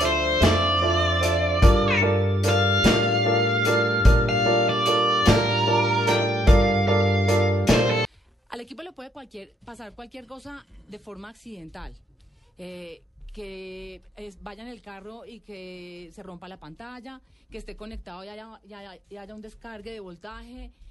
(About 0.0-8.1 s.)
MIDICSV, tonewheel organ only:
0, 0, Header, 1, 2, 480
1, 0, Start_track
1, 0, Tempo, 807863
1, 970, Time_signature, 12, 3, 24, 8
1, 4784, End_track
2, 0, Start_track
2, 0, Title_t, "Tonewheel organ"
2, 0, Program_c, 0, 16
2, 0, Note_on_c, 0, 53, 60
2, 0, Note_on_c, 0, 62, 61
2, 0, Note_on_c, 0, 72, 61
2, 0, Note_on_c, 0, 76, 59
2, 945, Note_off_c, 0, 53, 0
2, 945, Note_off_c, 0, 62, 0
2, 945, Note_off_c, 0, 72, 0
2, 945, Note_off_c, 0, 76, 0
2, 970, Note_on_c, 0, 81, 55
2, 971, Note_on_c, 0, 65, 60
2, 972, Note_on_c, 0, 55, 61
2, 972, Note_on_c, 0, 62, 59
2, 3828, Note_off_c, 0, 62, 0
2, 3828, Note_off_c, 0, 65, 0
2, 3828, Note_off_c, 0, 81, 0
2, 3829, Note_off_c, 0, 55, 0
2, 3840, Note_on_c, 0, 65, 59
2, 3842, Note_on_c, 0, 62, 57
2, 3844, Note_on_c, 0, 55, 59
2, 4784, Note_off_c, 0, 55, 0
2, 4784, Note_off_c, 0, 62, 0
2, 4784, Note_off_c, 0, 65, 0
2, 4784, End_track
0, 0, End_of_file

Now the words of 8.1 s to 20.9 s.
Al equipo le puede cualquier, pasar cualquier cosa de forma accidental. Eh, que es- vaya en el carro y que se rompa la pantalla, que esté conectado y haya- y haya un descargue de voltaje,